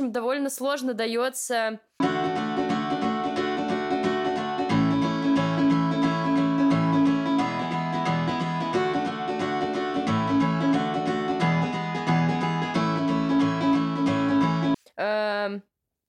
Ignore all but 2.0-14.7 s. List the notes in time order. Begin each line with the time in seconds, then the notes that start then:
2.02 D3 A3 D4 F#4
2.24 A3 D4 F#4
2.35 D3 A3 D4 F#4
2.57 A3 D4 F#4
2.69 D3 A3 D4 F#4
2.90 A3 D4 F#4
3.01 D3 A3 D4 F#4
3.24 A3 D4 F#4
3.36 D3 A3 D4 F#4
3.57 A3 D4 F#4
3.68 D3 A3 D4 F#4
3.90 A3 D4 F#4
4.03 D3 A3 D4 F#4
4.24 A3 D4 F#4
4.36 D3 A3 D4 F#4
4.58 A3 D4 F#4
4.69 A2 E3 A3 C#4 E4
4.90 A3 C#4 E4
5.02 E3 A3 C#4 E4
5.22 A3 C#4 E4
5.35 A2 E3 A3 C#4 E4
5.57 A3 C#4 E4
5.70 E3 A3 C#4 E4
5.91 A3 C#4 E4
6.02 A2 E3 A3 C#4 E4
6.24 A3 C#4 E4
6.35 E3 A3 C#4 E4
6.58 A3 C#4 E4
6.70 A2 E3 A3 C#4 E4
6.92 A3 C#4 E4
7.05 E3 A3 C#4 E4
7.25 A3 C#4 E4
7.38 E2 B2 E3 G#3 B3 E4
7.59 E3 G#3 B3 E4
7.71 E3 G#3 B3 E4
7.92 E3 G#3 B3 E4
8.05 E2 B2 E3 G#3 B3 E4
8.27 E3 G#3 B3 E4
8.39 E3 G#3 B3 E4
8.60 E3 G#3 B3 E4
8.73 D3 A3 D4 F#4
8.93 A3 D4 F#4
9.05 D3 A3 D4 F#4
9.28 A3 D4 F#4
9.39 D3 A3 D4 F#4
9.61 A3 D4 F#4
9.73 D3 A3 D4 F#4
9.94 A3 D4 F#4
10.07 A2 E3 A3 C#4 E4
10.27 A3 C#4 E4
10.40 E3 A3 C#4 E4
10.60 A3 C#4 E4
10.73 D3 A3 D4 F#4
10.94 A3 D4 F#4
11.05 D3 A3 D4 F#4
11.28 A3 D4 F#4
11.40 E2 B2 E3 G#3 B3 G#4
11.61 E3 G#3 B3 G#4
11.72 E3 G#3 B3 G#4
11.95 E3 G#3 B3 G#4
12.07 E2 B2 E3 G#3 B3 G#4
12.28 E3 G#3 B3 G#4
12.41 E3 G#3 B3 G#4
12.62 E3 G#3 B3 G#4
12.74 A2 E3 A3 C#4 E4
12.96 A3 C#4 E4
13.08 E3 A3 C#4 E4
13.29 A3 C#4 E4
13.39 A2 E3 A3 C#4 E4
13.61 A3 C#4 E4
13.73 E3 A3 C#4 E4
13.95 A3 C#4 E4
14.06 A2 E3 A3 C#4 E4
14.28 A3 C#4 E4
14.41 E3 A3 C#4 E4
14.62 A3 C#4 E4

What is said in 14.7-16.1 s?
Э,